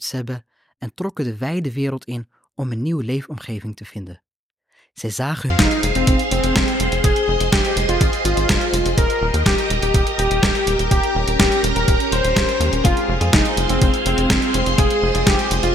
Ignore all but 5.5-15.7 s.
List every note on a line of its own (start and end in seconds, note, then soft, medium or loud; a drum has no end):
5.50 8.94 G#4 medium
5.50 8.94 C5 medium
5.50 7.02 F5 medium
5.50 8.94 C6 medium
5.59 5.69 F1 loud
5.59 5.81 D#4 medium
5.59 kick loud
5.59 snare loud
5.59 closed hi-hat medium
5.71 closed hi-hat soft
5.83 5.93 F1 medium
5.83 closed hi-hat medium
5.95 6.05 F1 medium
5.95 6.17 C4 medium
5.95 closed hi-hat soft
6.07 6.17 F1 loud
6.07 kick loud
6.07 closed hi-hat medium
6.19 closed hi-hat soft
6.31 6.41 F1 medium
6.31 6.94 C4 loud
6.31 closed hi-hat medium
6.43 6.53 F1 medium
6.43 closed hi-hat soft
6.56 6.65 F1 loud
6.56 kick loud
6.56 snare loud
6.56 closed hi-hat loud
6.68 closed hi-hat soft
6.80 6.90 F1 medium
6.80 closed hi-hat medium
6.92 7.02 F1 medium
6.92 closed hi-hat soft
7.04 7.14 F1 loud
7.04 7.33 G#4 loud
7.04 8.96 D#5 medium
7.04 kick loud
7.04 closed hi-hat medium
7.16 closed hi-hat soft
7.28 7.38 F1 medium
7.40 7.50 F1 medium
7.40 closed hi-hat soft
7.52 7.62 F1 loud
7.52 7.74 G4 medium
7.52 kick loud
7.52 snare loud
7.52 closed hi-hat medium
7.65 closed hi-hat soft
7.76 7.86 F1 loud
7.76 closed hi-hat medium
7.88 7.98 F1 medium
7.88 8.11 F4 medium
7.88 closed hi-hat soft
8.01 8.11 G#1 loud
8.01 kick loud
8.01 closed hi-hat medium
8.13 closed hi-hat soft
8.25 8.35 G#1 loud
8.25 8.88 F4 loud
8.25 closed hi-hat medium
8.37 8.47 G#1 medium
8.37 closed hi-hat soft
8.49 8.59 F1 loud
8.49 kick loud
8.49 snare loud
8.49 closed hi-hat medium
8.61 closed hi-hat soft
8.73 8.83 F1 medium
8.73 closed hi-hat medium
8.85 8.95 F1 medium
8.85 closed hi-hat soft
8.98 9.07 D#1 loud
8.98 12.81 G4 medium
8.98 9.27 A#4 loud
8.98 12.81 A#4 medium
8.98 10.89 D#5 medium
8.98 12.81 A#5 medium
8.98 kick loud
8.98 closed hi-hat medium
9.10 closed hi-hat soft
9.21 9.31 D#1 medium
9.34 9.44 D#2 medium
9.34 closed hi-hat soft
9.46 9.56 D#1 loud
9.46 9.68 G4 loud
9.46 kick loud
9.46 snare loud
9.46 closed hi-hat medium
9.58 closed hi-hat soft
9.70 9.80 D#1 medium
9.70 closed hi-hat medium
9.82 9.92 D#1 medium
9.82 10.04 G4 medium
9.82 closed hi-hat soft
9.94 10.04 D#1 loud
9.94 kick loud
9.94 closed hi-hat medium
10.07 closed hi-hat soft
10.18 10.28 D#1 loud
10.18 10.82 G4 medium
10.18 closed hi-hat medium
10.30 10.40 D#1 medium
10.30 closed hi-hat soft
10.43 10.53 D#1 loud
10.43 kick loud
10.43 snare loud
10.43 closed hi-hat medium
10.55 closed hi-hat soft
10.67 10.77 D#1 medium
10.67 closed hi-hat medium
10.79 10.89 D#1 medium
10.79 closed hi-hat soft
10.91 11.01 D#1 loud
10.91 12.83 C#4 medium
10.91 11.20 G4 loud
10.91 kick loud
10.91 closed hi-hat medium
11.03 closed hi-hat soft
11.15 11.25 D#1 loud
11.27 11.37 D#1 medium
11.27 closed hi-hat soft
11.39 11.49 D#1 loud
11.39 11.61 G4 medium
11.39 kick loud
11.39 snare loud
11.39 closed hi-hat medium
11.52 closed hi-hat soft
11.63 11.73 D#1 loud
11.63 closed hi-hat medium
11.76 11.85 D#1 medium
11.76 11.98 A#4 medium
11.76 closed hi-hat soft
11.88 11.98 D#1 loud
11.88 kick loud
11.88 closed hi-hat medium
12.00 closed hi-hat soft
12.12 12.22 D#1 medium
12.12 12.75 C5 loud
12.12 closed hi-hat medium
12.24 12.34 D#1 medium
12.24 closed hi-hat soft
12.36 12.46 D#1 loud
12.36 kick loud
12.36 snare loud
12.36 closed hi-hat medium
12.49 closed hi-hat soft
12.60 12.70 D#2 medium
12.60 closed hi-hat medium
12.72 12.82 D#1 medium
12.72 closed hi-hat soft
12.84 12.94 F1 loud
12.84 13.18 G#3 medium
12.84 13.18 C4 medium
12.84 13.14 F4 loud
12.84 13.18 F4 medium
12.84 15.74 G#4 medium
12.84 13.18 G#4 medium
12.84 15.74 C5 medium
12.84 14.76 F5 medium
12.84 15.74 C6 medium
12.84 kick loud
12.84 closed hi-hat medium
12.97 closed hi-hat soft
13.09 13.19 F1 loud
13.21 13.31 F2 medium
13.21 14.75 G#3 medium
13.21 14.75 C4 medium
13.21 14.75 F4 medium
13.21 14.75 G#4 medium
13.21 closed hi-hat soft
13.33 13.43 F1 loud
13.33 13.55 D#4 medium
13.33 kick loud
13.33 snare loud
13.33 closed hi-hat medium
13.45 closed hi-hat soft
13.57 13.67 F1 loud
13.57 closed hi-hat medium
13.69 13.79 F1 medium
13.69 13.91 C4 medium
13.69 closed hi-hat soft
13.81 13.91 F1 loud
13.81 kick loud
13.81 closed hi-hat medium
13.94 closed hi-hat soft
14.06 14.15 F1 loud
14.06 14.69 C4 medium
14.06 closed hi-hat medium
14.18 14.28 F1 medium
14.18 closed hi-hat soft
14.30 14.40 F1 loud
14.30 kick loud
14.30 snare loud
14.30 closed hi-hat medium
14.42 closed hi-hat soft
14.54 14.64 F1 loud
14.54 closed hi-hat medium
14.66 14.76 F1 medium
14.66 closed hi-hat soft
14.78 14.88 F1 loud
14.78 15.12 G#3 medium
14.78 15.12 C4 medium
14.78 15.12 F4 medium
14.78 15.08 G#4 loud
14.78 15.12 G#4 medium
14.78 15.74 D#5 medium
14.78 kick loud
14.78 closed hi-hat medium
14.90 closed hi-hat soft
15.02 15.12 F1 loud
15.14 15.24 F1 medium
15.14 15.74 G#3 medium
15.14 15.74 C4 medium
15.14 15.74 F4 medium
15.14 15.74 G#4 medium
15.14 closed hi-hat soft
15.27 15.36 F1 loud
15.27 15.49 G4 medium
15.27 kick loud
15.27 snare loud
15.27 closed hi-hat medium
15.39 closed hi-hat soft
15.51 15.61 F1 loud
15.51 closed hi-hat medium
15.63 15.73 F1 medium
15.63 15.74 F4 medium
15.63 closed hi-hat soft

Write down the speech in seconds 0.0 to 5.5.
Sebbe en trokken de wijde wereld in om een nieuwe leefomgeving te vinden. Zij zagen